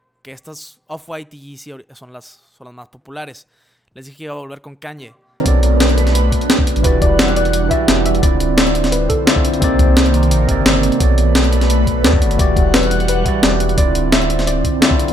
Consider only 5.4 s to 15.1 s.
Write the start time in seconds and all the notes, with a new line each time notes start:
Already playing: D4
5.44 B1 A3 B3 F#4 A4 B4 C#5, kick, closed hi-hat
5.48 D5
5.63 closed hi-hat
5.80 snare, closed hi-hat
5.89 closed hi-hat
5.98 closed hi-hat
6.07 snare, closed hi-hat
6.15 closed hi-hat
6.32 kick, closed hi-hat
6.41 closed hi-hat
6.50 snare, closed hi-hat
6.59 kick
6.67 closed hi-hat
6.76 A1, closed hi-hat
6.82 E1 E3 G3 E4 F#4 G4 B4 F#5, kick, closed hi-hat
6.87 D5
7.02 D5, kick, closed hi-hat
7.19 snare, closed hi-hat
7.28 closed hi-hat
7.36 D5, closed hi-hat
7.45 closed hi-hat
7.53 closed hi-hat
7.69 E3 E4 F#4 G4 E5, kick, closed hi-hat
7.73 D5
7.88 E1, snare, closed hi-hat
8.06 E5, closed hi-hat
8.15 closed hi-hat
8.21 D1 D3 C4 E4 F4 D5, kick, closed hi-hat
8.25 D5
8.40 closed hi-hat
8.57 D5, snare, closed hi-hat
8.67 closed hi-hat
8.75 closed hi-hat
8.84 snare, closed hi-hat
8.92 B4, closed hi-hat
9.09 A4, kick, closed hi-hat
9.26 D3 C4 E4 F4 D5, snare, closed hi-hat
9.36 kick
9.45 closed hi-hat
9.54 closed hi-hat
9.60 C2 C3 D#3 A#3 C4 D#4, kick, closed hi-hat
9.64 D5
9.79 kick, closed hi-hat
9.97 snare, closed hi-hat
10.06 closed hi-hat
10.14 closed hi-hat
10.23 closed hi-hat
10.31 A#1, closed hi-hat
10.47 G1 C3 C4 D#4 A#4, kick, closed hi-hat
10.51 D5
10.66 snare, closed hi-hat
10.83 closed hi-hat
10.92 closed hi-hat
10.99 B1 A3 B3 F#4 A4 B4 C#5, kick, closed hi-hat
11.03 D5
11.18 closed hi-hat
11.35 snare, closed hi-hat
11.44 closed hi-hat
11.53 closed hi-hat
11.61 snare, closed hi-hat
11.70 closed hi-hat
11.87 B1, kick, closed hi-hat
12.03 E2 B3 F#4 A4 C#5 D5, snare, closed hi-hat
12.13 kick
12.22 F#1, closed hi-hat
12.31 closed hi-hat
12.37 E1 E3 G3 E4 F#4 G4 F#5, kick, closed hi-hat
12.41 D5
12.56 kick, closed hi-hat
12.74 B4, snare, closed hi-hat
12.83 closed hi-hat
12.91 closed hi-hat
13.00 closed hi-hat
13.08 B4, closed hi-hat
13.24 E3 E4 F#4 G4, kick, closed hi-hat
13.28 D5
13.43 E1 D5, snare, closed hi-hat
13.60 closed hi-hat
13.69 closed hi-hat
13.76 D1 D3 C4 E4 F4 D5, kick, closed hi-hat
13.80 D5
13.95 closed hi-hat
14.12 E5, snare, closed hi-hat
14.22 closed hi-hat
14.30 closed hi-hat
14.39 snare, closed hi-hat
14.47 D5, closed hi-hat
14.65 kick, closed hi-hat
14.81 D3 C4 E4 F4 D5, snare, closed hi-hat
14.91 kick
14.99 closed hi-hat
15.08 closed hi-hat